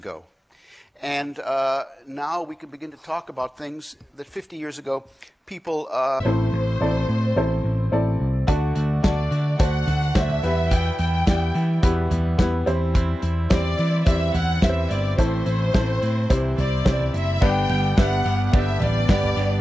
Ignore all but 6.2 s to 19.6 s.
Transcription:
<<
  \new Staff \with { instrumentName = "Violin section" } { \time 4/4 \key g \major \tempo 4 = 108 c''2. r4 | r4 d''4 fis''4 e''4 | g''8 g''4. r2 | r4 d''4 e''8 fis''8 e''8 d''8 |
c''2~ c''8 d''4 e''8 | g''4 fis''8.~ fis''32 fis''32 e''8 d''4. | }
  \new Staff \with { instrumentName = "Upright piano" } { \time 4/4 \key g \major <c' e' a' c''>8 r8 <c' e' a' d''>8 r8 <c' e' a' c''>8 r8 <c' e' a' d''>8 r8 | <d' fis' a' d''>8 r8 <d' fis' a' d''>8 r8 <d' fis' a' c''>8 r8 <d' fis' a' c''>8 <b e' g' b'>8~ | <b e' g' b'>8 r8 <b e' g' d''>8 r8 <b e' g' b'>8 r8 <b e' g' b'>8 <c' e' g' c''>8~ | <c' e' g' c''>8 r8 <c' e' g' c''>8 r8 <c' e' g' d''>8 r8 <c' e' g' b' c''>8 r8 |
<c' e' a' c''>8 r8 <c' e' a' c''>8 r8 <c' e' g' c''>8 r8 <c' e' g' c'' d''>8 r8 | <b d' g' b' d''>8 r8 <b d' g' b' e''>8 r8 <b d' g' b' d''>8 r8 <b d' g' b' d''>8 r8 | }
  \new Staff \with { instrumentName = "Upright piano" } { \clef bass \time 4/4 \key g \major a,4. r2 r8 | d4. r2 e8~ | e4 r2 r8 e8~ | e4 r2. |
a,4. r8 c4. r8 | g,4. r2 r8 | }
  \new Staff \with { instrumentName = "Clean electric guitar" } { \time 4/4 \key g \major r1 | <d a d' fis'>8 <a d' fis'>8 <d a d' fis'>8 <a d' fis'>8 <d a d' fis'>8 <a d' fis'>8 <d a d' fis'>8 <e g b e'>8 | <e, b, e g b e'>8 <e g b e'>8 <e g b e'>8 <e g b e'>8 <e, b, e g b e'>8 <e g b e'>8 <e g b e'>8 <g c' e'>8 | <e g c' e'>8 <g c' e'>8 <e g c' e'>8 <g c' e'>8 <e g c' e'>8 <g c' e'>8 <e g c' e'>8 <g c' e'>8 |
<a, e a c' e'>8 <a c' e'>8 <e a c' e'>8 <a c' e'>8 <c e g c' e'>8 <g c' e'>8 <e g c' e'>8 <g c' e'>8 | <g, d g b d' g'>8 <g b d' g'>8 <g b d' g'>8 <g b d' g'>8 <g, d g b d' g'>8 <g b d' g'>8 <g b d' g'>8 <g b d' g'>8 | }
  \new Staff \with { instrumentName = "Analog synth pad" } { \time 4/4 \key g \major r1 | r1 | r1 | r1 |
r1 | <d g b g'>1 | }
  \new Staff \with { instrumentName = "Picked electric bass" } { \clef bass \time 4/4 \key g \major a,,8 a,,8 a,,8 a,8 a,,8 a,,8 a,,8 c,8 | d,8 d,8 d,8 d8 d,8 d,8 d,8 e,8~ | e,8 e,8 e,8 e8 e,8 e,8 e,8 e,8~ | e,8 e,8 e,8 e8 e,8 e,8 e,8 g,,8 |
a,,8 a,,8 a,,8 a,8 c,8 c,8 c,8 fis,,8 | g,,8 g,,8 g,,8 g,,8 g,,8 a,,8 g,,8 g,,8 | }
  \new DrumStaff \with { instrumentName = "Drums" } \drummode { \time 4/4 r4 r4 r4 r4 | <hh bd>8 hh8 <hh bd sn>8 hh8 <hh bd>8 <hh tomfh>16 hh16 <hh bd sn>16 tomfh16 hh8 | <hh bd>8 hh8 <hh bd sn>8 hh8 <hh bd>8 <hh tomfh>8 <hh bd sn>8 hh8 | <hh bd>8 hh8 <hh bd sn>8 hh8 <hh bd>8 <hh tomfh>8 <hh bd sn>8 hh8 |
<hh bd>8 hh8 <hh bd sn>8 hh8 <hh bd>8 <hh tomfh>8 <hh bd sn>16 tomfh16 hh8 | <cymc bd>8 cymr8 <bd cymr sn>8 cymr8 <bd cymr>8 <cymr tomfh>8 <bd cymr sn>16 tomfh16 cymr8 | }
>>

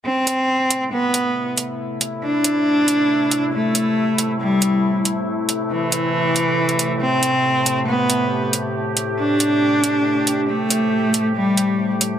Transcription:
<<
  \new Staff \with { instrumentName = "Cello" } { \time 4/4 \key a \minor \tempo 4 = 138 c'2 b4. r8 | r4 d'2. | a2 g4. r8 | r4 e2. |
c'2 b4. r8 | r4 d'2. | a2 g4. r8 | }
  \new Staff \with { instrumentName = "Ambient pad" } { \time 4/4 \key a \minor << { e'1~ | e'1~ | e'1~ | e'1 |
g'1~ | g'1~ | g'1 | } \\ { <a, c a>1~ | <a, c a>1~ | <a, c a>1~ | <a, c a>1~ |
<a, c a>1~ | <a, c a>1~ | <a, c a>1 | } >> }
  \new DrumStaff \with { instrumentName = "Drums" } \drummode { \time 4/4 r8 hh8 r8 hh8 r8 hh8 r8 hh8 | r8 hh8 r8 hh8 r8 hh8 r8 hh8 | r8 hh8 r8 hh8 r8 hh8 r8 hh8 | r8 hh8 r8 hh8 r8 hh8 r16 hh16 hh8 |
r8 hh8 r8 hh8 r8 hh8 r8 hh8 | r8 hh8 r8 hh8 r8 hh8 r8 hh8 | r8 hh8 r8 hh8 r8 hh8 r8 hh8 | }
>>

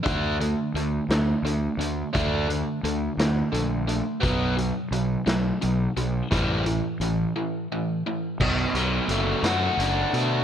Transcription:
<<
  \new Staff \with { instrumentName = "Overdriven electric guitar" } { \clef bass \time 6/8 \key d \major \tempo 4. = 58 <d a d'>8 <d a>8 <d a>8 <d a>8 <d a>8 <d a>8 | <d a d'>8 <d a>8 <d a>8 <d a>8 <d a>8 <d a>8 | <b, fis b>8 <b, fis>8 <b, fis>8 <b, fis>8 <b, fis>8 <b, fis>8 | <a, e g>8 <a, e>8 <a, e>8 <a, e>8 <a, e>8 <a, e>8 |
b,8 fis8 a8 fis'8 d'8 a8 | }
  \new Staff \with { instrumentName = "Fingered electric bass" } { \clef bass \time 6/8 \key d \major d,4 d,8 d,8 d,8 d,8 | d,4 d,8 d,8 bes,,4 | b,,4 b,,8 b,,8 b,,8 b,,8 | a,,4 a,,8 r4. |
b,,8 b,,8 fis,,8 fis,8 fis,,8 b,8 | }
  \new DrumStaff \with { instrumentName = "Drums" } \drummode { \time 6/8 <hh bd>8 hh8 hh8 <hh sn>8 hh8 hh8 | <hh bd>8 hh8 hh8 <hh sn>8 hh8 hh8 | <hh bd>8 hh8 hh8 <hh sn>8 hh8 hh8 | <hh bd>8 hh8 hh8 r4. |
<cymc bd>8 hh8 hh8 <hh sn>8 hh8 hh8 | }
>>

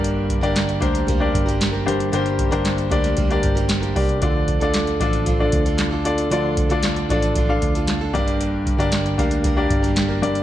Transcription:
<<
  \new Staff \with { instrumentName = "Upright piano" } { \time 4/4 \key g \minor \tempo 4 = 115 <d' g' bes' d''>8 r16 <d' g' bes' d''>8. <d' g' bes' c''>8. <d' g' bes' d''>4 r16 <d' g' bes' c''>8 | <d' g' bes' c''>8. <d' g' bes' c''>8. <d' g' bes' d''>8. <d' g' bes' d''>4 r16 <d' g' bes' d''>8 | <d' f' a' d''>8. <d' f' a' d''>8. <d' f' a' d''>8. <d' f' a' d''>4 r16 <d' f' a' d''>8 | <d' f' a' d''>8. <d' f' a' d''>8. <d' f' a' d''>8. <d' f' a' f''>4 r16 <d' g' bes' d''>8~ |
<d' g' bes' d''>8 r16 <d' g' bes' d''>8. <d' g' bes' f''>8. <d' g' bes' d''>4 r16 <d' g' bes' d''>8 | }
  \new Staff \with { instrumentName = "Upright piano" } { \clef bass \time 4/4 \key g \minor g,4 r2 r8 g,8~ | g,4 r2. | d4. r2 r8 | d4. r2 g,8~ |
g,4 r2 r8 g,8 | }
  \new Staff \with { instrumentName = "Steel-string acoustic guitar" } { \time 4/4 \key g \minor <g, d g bes g' bes'>8. <g bes g' bes'>8. <g bes g' bes'>8 <g bes g' bes'>8. <g bes g' bes'>8 <g bes g' bes'>8. | <g bes g' bes'>8. <g bes g' bes'>8. <g bes g' bes'>8 <g bes g' bes'>8. <g bes g' bes'>8 <g bes g' bes'>8. | <f d' f' a'>8. <d' f' a'>8. <f d' f' a'>8 <f d' f' a'>8. <d' f' a'>8 <d' f' a'>8. | <f d' f' a'>8. <d' f' a'>8. <f d' f' a'>8 <f d' f' a'>8. <d' f' a'>8 <d' f' a'>16 <g, d g bes d' bes'>8~ |
<g, d g bes d' bes'>8. <g bes d' bes'>8. <g bes d' bes'>8 <g bes d' bes'>8. <g bes d' bes'>8 <g bes d' bes'>8. | }
  \new Staff \with { instrumentName = "Picked electric bass" } { \clef bass \time 4/4 \key g \minor g,,8. g,,8. d,4 g,,4. | g,,8. g,,8. d,4 g,,4 c,8 | d,8. d,8. a,,4 d,4. | d,8. d,8. a,,4 d,4 g,,8~ |
g,,8. g,,8. d,4 g,,4. | }
  \new DrumStaff \with { instrumentName = "Drums" } \drummode { \time 4/4 hh8 <hh bd>16 hh16 <hc hh sn>16 hh16 <hh bd>16 hh16 <hh bd>8 <hh bd>16 hh16 <hc hh sn>8 hh16 hh16 | hh16 hh16 <hh bd>16 hh16 <hc hh sn>16 hh16 <hh bd>16 <hh sn>16 <hh bd>16 hh16 <hh bd>16 hh16 <hc hh sn>16 hh16 <hho bd>16 hh16 | <hh bd>8 <hh bd>16 hh16 <hc hh sn>16 hh16 <hh bd>16 hh16 <hh bd>8 <hh bd>16 hh16 <hc hh sn>8 hh16 hh16 | hh8 <hh bd>16 hh16 <hc hh sn>16 hh16 <hh bd>16 hh16 <hh bd>8 <hh bd>16 hh16 <hc hh sn>8 <hh bd>16 hh16 |
hh8 <hh bd>16 hh16 <hc hh sn>16 hh16 <hh bd>16 hh16 <hh bd>8 <hh bd>16 hh16 <hc hh sn>8 hh16 hh16 | }
>>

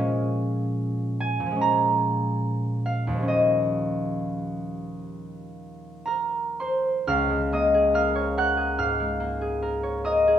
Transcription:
<<
  \new Staff \with { instrumentName = "Harp" } { \time 4/4 \key des \major \tempo 4 = 71 << { f''4. aes''8 bes''4. f''8 | ees''2. <bes' bes''>8 <c'' c'''>8 | <f'' f'''>8 <ees'' ees'''>8 <f'' f'''>8 <ges'' ges'''>8 <f'' f'''>4. <ees'' ees'''>8 | } \\ { r1 | r1 | des,16 aes16 bes16 aes'16 bes'16 des''16 bes'16 aes'16 aes,16 aes16 bes16 aes'16 bes'16 des''16 bes'16 aes'16 | } >> }
  \new Staff \with { instrumentName = "Harp" } { \clef bass \time 4/4 \key des \major <bes, f aes des'>2 <bes, f aes des'>2 | <ees, f g des'>1~ | <ees, f g des'>1 | }
>>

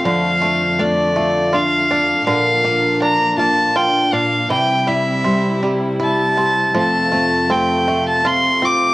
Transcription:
<<
  \new Staff \with { instrumentName = "Fiddle" } { \time 3/4 \key f \major \tempo 4 = 81 f''4 d''4 f''4 | f''4 bes''8 a''8 g''8 f''8 | g''8 e''4 r8 a''4 | a''4 g''8. a''16 c'''8 d'''8 | }
  \new Staff \with { instrumentName = "Steel-string acoustic guitar" } { \time 3/4 \key f \major << { r8 d'4 f'8 d'8 f'8 | <bes d' f' bes'>8 d'4 f'4. | r8 e'4 g'8 e'8 g'8 | <a c' f' a'>8 c'4 f'8 c'8 f'8 | } \\ { f4 a2 | bes,2 r8 bes,8 | c4 g2 | f4 a2 | } >> }
  \new Staff \with { instrumentName = "Five-string banjo" } { \time 3/4 \key f \major d8 a8 d'8 a8 f'8 d'8 | d8 bes8 d'8 bes8 f'8 d'8 | e8 g8 c'8 g8 e'8 c'8 | f8 a8 c'8 a8 f'8 c'8 | }
  \new Staff \with { instrumentName = "String section" } { \clef bass \time 3/4 \key f \major <f, d a>2. | <bes, f d'>2. | <c g e'>2. | <f, c a>2. | }
>>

